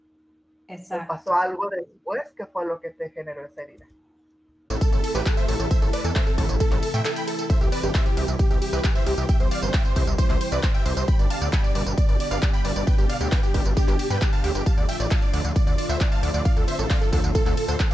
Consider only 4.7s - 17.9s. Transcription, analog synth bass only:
4.70 A1
4.92 A1
5.15 A1
5.48 A1
5.60 A1
5.82 A1
6.04 E2
6.38 A1
6.49 A1
6.71 A1
6.94 A2
7.61 C2
7.83 G1
8.17 C2
8.28 C2
8.51 C2
8.73 C2
9.07 C2
9.18 C2
9.40 C2
9.62 G1
9.96 C2
10.07 C2
10.30 C2
10.52 C2
10.85 C2
10.97 C2
11.19 G1
11.41 D2
11.75 G1
11.86 G1
12.09 G1
12.31 G1
12.65 G1
12.76 G1
12.98 G1
13.21 D2
13.54 G1
13.66 G1
13.88 G1
14.10 G2
14.44 D2
14.55 G1
14.77 D2
15.00 A1
15.33 D2
15.44 D2
15.67 D2
15.89 D2
16.23 D2
16.34 D2
16.57 D2
16.79 A1
17.13 D2
17.24 D2
17.46 D2
17.69 D2

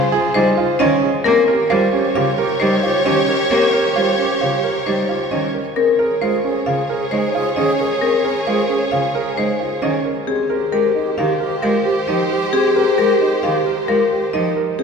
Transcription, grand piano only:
Already playing: F4
0.12 G#4
0.35 D#4
0.57 F4
0.80 C#4
1.02 G#4
1.25 C4
1.48 A#4
1.70 F4
1.93 C#4
2.15 F4
2.38 A#4
2.60 D#4
2.83 F4
3.05 C#4
3.28 A#4
3.51 C4
3.73 A#4
3.96 F4
4.18 C#4
4.41 F4
4.64 A#4
4.86 D#4
5.09 F4
5.31 C#4
5.54 A#4
5.76 C4
5.99 A#4
6.21 F4
6.44 C#4
6.67 F4
6.89 A#4
7.12 D#4
7.35 F4
7.57 C#4
7.79 A#4
8.02 C4
8.24 A#4
8.47 F4
8.69 C#4
8.92 F4
9.15 A#4
9.37 D#4
9.60 F4
9.82 C#4
10.05 A#4
10.27 C4
10.50 A#4
10.72 G4
10.95 D#4
11.18 G4
11.40 A#4
11.62 F4
11.85 G4
12.08 D#4
12.30 A#4
12.53 C4
12.76 A#4
12.98 G4
13.21 D#4
13.43 G4
13.66 A#4
13.88 F4
14.11 G4
14.33 D#4
14.56 A#4
14.79 C4

